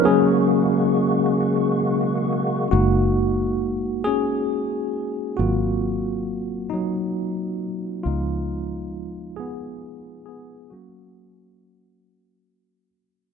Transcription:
<<
  \new Staff \with { instrumentName = "Tine electric piano" } { \time 6/8 \key fis \major \tempo 4. = 45 gis'2 r4 | fis'4. <cis' gis'>4. | fis'4. <fis dis'>4 r8 | <gis eis'>4. <b gis'>4 <b gis'>8 |
fis'2~ fis'8 r8 | }
  \new Staff \with { instrumentName = "Tine electric piano" } { \time 6/8 \key fis \major <fis ais cis'>8 r2 r8 | <gis ais dis'>2. | <fis ais bis eis'>4. r4. | <eis b dis'>8 r2 r8 |
<fis ais cis'>2. | }
  \new Staff \with { instrumentName = "Tonewheel organ" } { \time 6/8 \key fis \major <cis gis ais fis'>2. | r2. | r2. | r2. |
r2. | }
  \new Staff \with { instrumentName = "Fingered electric bass" } { \clef bass \time 6/8 \key fis \major r2. | fis,,2. | gis,,2. | cis,2. |
r2. | }
>>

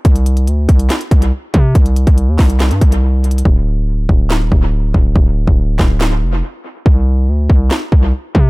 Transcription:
<<
  \new Staff \with { instrumentName = "808-style bass" } { \clef bass \time 4/4 \key c \dorian \tempo 4 = 141 c,4 d,8 c,8 r8 c,8 r8 c8 | c,8. c,8 ees,16 c,8. g,16 c,4. | d,,4. d,,8. ees,,16 d,,4 d,,8 | d,,8. d,,8. d,,4 f,,8 r4 |
c,4 d,8 c,8 r8 c,8 r8 c8 | }
  \new DrumStaff \with { instrumentName = "Drums" } \drummode { \time 4/4 <hh bd>16 hh16 hh16 hh16 hh8 <hh bd>16 hh16 <hc hh sn>16 hh16 <hh bd>16 hh16 r8 <hh bd>8 | <hh bd>16 hh16 hh16 <hh bd>16 hh8 <hc hho bd sn>16 hh16 <hc hh sn>16 hh16 <hh bd>16 hh16 \tuplet 3/2 { r16 r16 r16 hh16 hh16 hh16 } | bd4 r8 bd8 <hc sn>8 bd8 r8 bd8 | bd8. bd16 r8 <hc bd sn>8 <hc sn>4 r4 |
bd4 r8 bd8 <hc sn>8 bd8 r8 bd8 | }
>>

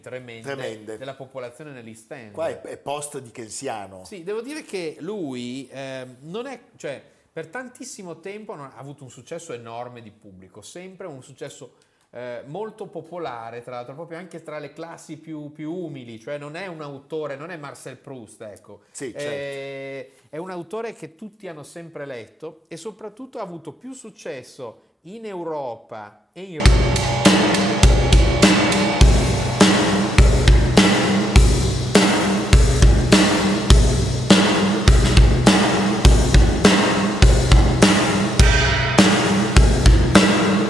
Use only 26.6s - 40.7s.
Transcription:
\new DrumStaff \with { instrumentName = "Drums" } \drummode { \time 4/4 \tempo 4 = 102 <bd cymr>8 cymr8 <cymr sn>8 cymr8 <bd cymr>8 <bd cymr>8 <cymr sn>8 cymr8 | <hho bd>4 <hho sn>4 <hho bd>8 bd8 <hho sn>4 | <hho bd>4 <hho sn>4 <hho bd>8 bd8 <hho sn>4 | <hho bd>4 <hho sn>4 <hho bd>16 sn16 bd8 <hho sn>4 |
<hho bd>8 bd8 <hho sn>4 <hho bd>8 bd8 <hho sn>4 | <cymc bd>4 <hho sn>4 <hho bd>8 bd8 <hho sn>4 | }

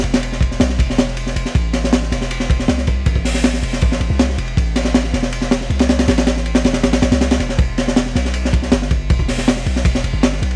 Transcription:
<<
  \new Staff \with { instrumentName = "808-style bass" } { \clef bass \time 4/4 \key a \minor \tempo 4 = 159 e,,4. b,,8 e,,4. e,,16 r16 | a,,4. e,,4. c,4 | a,,4. e,,8 a,,8 a,,16 c,8. e,,8 | a,,4. e,,4. c,4 |
a,,4. e,,8 a,,8 a,,16 c,8. e,,8 | e,,4. b,,4. g,,4 | e,,4. b,,8 e,,8 e,,16 g,,8. b,,8 | }
  \new DrumStaff \with { instrumentName = "Drums" } \drummode { \time 4/4 cymr16 <cymr sn>16 cymr16 sn16 <bd cymr>16 sn16 <cymr sn>16 sn16 <bd cymr>16 sn16 <cymr sn>16 sn16 cymr16 sn16 cymr16 sn16 | <bd cymr>8 <cymr sn>16 sn16 <cymr sn>16 sn16 <cymr sn>16 sn16 cymr16 sn16 <bd cymr>16 sn16 <cymr sn>16 sn16 <bd cymr>8 | <bd cymr>16 bd16 <hho sn>16 sn16 <cymr sn>16 sn16 cymr16 sn16 <bd cymr>16 sn16 cymr8 <cymr sn>16 sn16 cymr16 cymr16 | <bd cymr>8 <cymr sn>16 sn16 <cymr sn>16 sn16 <cymr sn>16 sn16 cymr16 sn16 <cymr sn>16 sn16 cymr16 <cymr sn>16 <cymr sn>16 <cymr sn>16 |
<cymr sn>16 <cymr sn>16 <cymr sn>16 sn16 cymr16 <cymr sn>16 <cymr sn>16 <cymr sn>16 <cymr sn>16 <cymr sn>16 <cymr sn>16 <cymr sn>16 <cymr sn>16 <cymr sn>16 <cymr sn>16 sn16 | <bd cymr>8 <cymr sn>16 sn16 <cymr sn>16 sn16 <cymr sn>16 sn16 cymr16 sn16 <bd cymr>16 sn16 <cymr sn>16 sn16 <bd cymr>8 | <bd cymr>16 bd16 <hho sn>16 sn16 <cymr sn>16 sn16 cymr16 sn16 <bd cymr>16 sn16 cymr8 <cymr sn>16 sn16 cymr16 cymr16 | }
>>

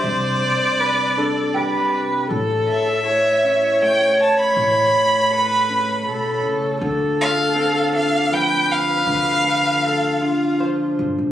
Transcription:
<<
  \new Staff \with { instrumentName = "Violin" } { \time 3/4 \key a \minor \tempo 4 = 80 d''2~ d''8 r8 | r8 e''4. g''8 a''16 b''16~ | b''2~ b''8 r8 | r8 f''4 f''8 g''8 f''8~ |
f''2 r4 | }
  \new Staff \with { instrumentName = "Clean electric guitar" } { \time 3/4 \key a \minor r2 g''16 b''8.~ | b''8. r8. e''4.~ | e''4 a'2~ | a'8 r8 c'2~ |
c'8 a'4. c''4 | }
  \new Staff \with { instrumentName = "Viola" } { \time 3/4 \key a \minor c''4 b'8 a'8 b'4 | a'4 cis''2~ | cis''4 b'4 a'4 | a'2 b'4~ |
b'4 a'8 f'4 r8 | }
  \new Staff \with { instrumentName = "Analog synth pad" } { \time 3/4 \key a \minor <c g d'>2. | <a e' cis''>2.~ | <a e' cis''>2. | <d f'>2.~ |
<d f'>2. | }
  \new Staff \with { instrumentName = "Steel-string acoustic guitar" } { \clef bass \time 3/4 \key a \minor << { r4. d'4. | r4. cis'4. | r4. cis'4. | r4. d'4. |
r4. d'4. | } \\ { c2 g4 | a,2 a4 | a,2 b,8 cis8 | d2 f4 |
d2 f4 | } >> }
  \new Staff \with { instrumentName = "Upright bass" } { \clef bass \time 3/4 \key a \minor c,8 r2 r8 | a,,8 r2 r8 | a,,8 r2 r8 | d,8 r2 r8 |
d,8 r2 g,,16 a,,16 | }
>>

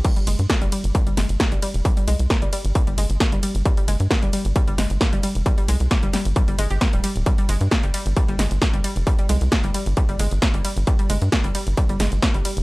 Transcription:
<<
  \new Staff \with { instrumentName = "Synth arpeggio sound" } { \clef bass \time 4/4 \key g \phrygian \tempo 4 = 133 g16 g16 aes16 r16 bes16 g16 g16 r16 g16 g16 aes16 r16 bes16 g16 g16 r16 | g16 g16 aes16 r16 bes16 g16 g16 r16 g16 g16 aes16 r16 bes16 g16 g16 r16 | g16 g16 aes16 r16 bes16 g16 g16 r16 g16 g16 aes16 r16 bes16 g16 g16 r16 | g16 g16 aes16 r16 bes16 g16 g16 r16 g16 g16 aes16 g'16 bes16 g16 g16 r16 |
g16 g16 aes16 r16 bes16 g16 g16 r16 g16 g16 aes16 r16 bes16 g16 g16 r16 | g16 g16 aes16 r16 bes16 g16 g16 r16 g16 g16 aes16 r16 bes16 g16 g16 r16 | g16 g16 aes16 r16 bes16 g16 g16 r16 g16 g16 aes16 r16 bes16 g16 g16 r16 | }
  \new Staff \with { instrumentName = "Analog synth bass" } { \clef bass \time 4/4 \key g \phrygian r8 g,,16 g,16 r16 g,,16 r16 g,,16 r16 g,,16 g,,16 g,,16 r16 g,,16 r16 f,,16 | r8 c,16 c,16 r16 g,,16 r16 g,,16 r16 g,,16 g,,16 g,,16 r16 g,,16 r16 g,,16 | r8 g,,16 g,16 r16 g,,16 r16 g,,16 r16 g,,16 g,,16 g,,16 r16 g,,16 r16 f,,16 | r8 c,16 c,16 r16 g,,16 r16 g,,16 r16 g,,16 g,,16 g,,16 r16 d,,16 r16 d,,16 |
r8 g,,16 g,16 r16 g,,16 r16 g,,16 r16 g,,16 g,,16 g,,16 r16 g,,16 r16 f,,16 | r8 c,16 c,16 r16 g,,16 r16 g,,16 r16 g,,16 g,,16 g,,16 r16 g,,16 r16 g,,16 | r8 g,,16 g,16 r16 g,,16 r16 g,,16 r16 g,,16 g,,16 g,,16 r16 g,,16 r16 f,,16 | }
  \new DrumStaff \with { instrumentName = "Drums" } \drummode { \time 4/4 <cymc hh bd>16 hh16 <hho cymr>16 hh16 <hh bd sn>16 hh16 <hho cymr>16 hh16 <hh bd>16 hh16 <hho cymr sn>16 hh16 <hh bd sn>16 hh16 <hho cymr>16 hh16 | <hh bd>16 hh16 <hho cymr>16 hh16 <hh bd sn>16 hh16 <hho cymr>16 hh16 <hh bd>16 hh16 <hho cymr>16 hh16 <hh bd sn>16 hh16 <hho cymr>16 hh16 | <hh bd>16 hh16 <hho cymr>16 hh16 <hh bd sn>16 hh16 <hho cymr>16 hh16 <hh bd>16 hh16 <hho cymr sn>16 hh16 <hh bd sn>16 hh16 <hho cymr>16 hh16 | <hh bd>16 hh16 <hho cymr>16 hh16 <hh bd sn>16 hh16 <hho cymr sn>16 hh16 <hh bd>16 hh16 <hho cymr>16 hh16 <hh bd sn>16 hh16 <hho cymr>16 hh16 |
<hh bd>16 hh16 <hho cymr>16 hh16 <hh bd sn>16 hh16 <hho cymr>16 hh16 <hh bd>16 hh16 <hho cymr sn>16 hh16 <hh bd sn>16 hh16 <hho cymr>16 hh16 | <hh bd>16 hh16 <hho cymr>16 hh16 <hh bd sn>16 hh16 <hho cymr>16 hh16 <hh bd>16 hh16 <hho cymr>16 hh16 <hh bd sn>16 hh16 <hho cymr>16 hh16 | <hh bd>16 hh16 <hho cymr>16 hh16 <hh bd sn>16 hh16 <hho cymr>16 hh16 <hh bd>16 hh16 <hho cymr sn>16 hh16 <hh bd sn>16 hh16 <hho cymr>16 hh16 | }
>>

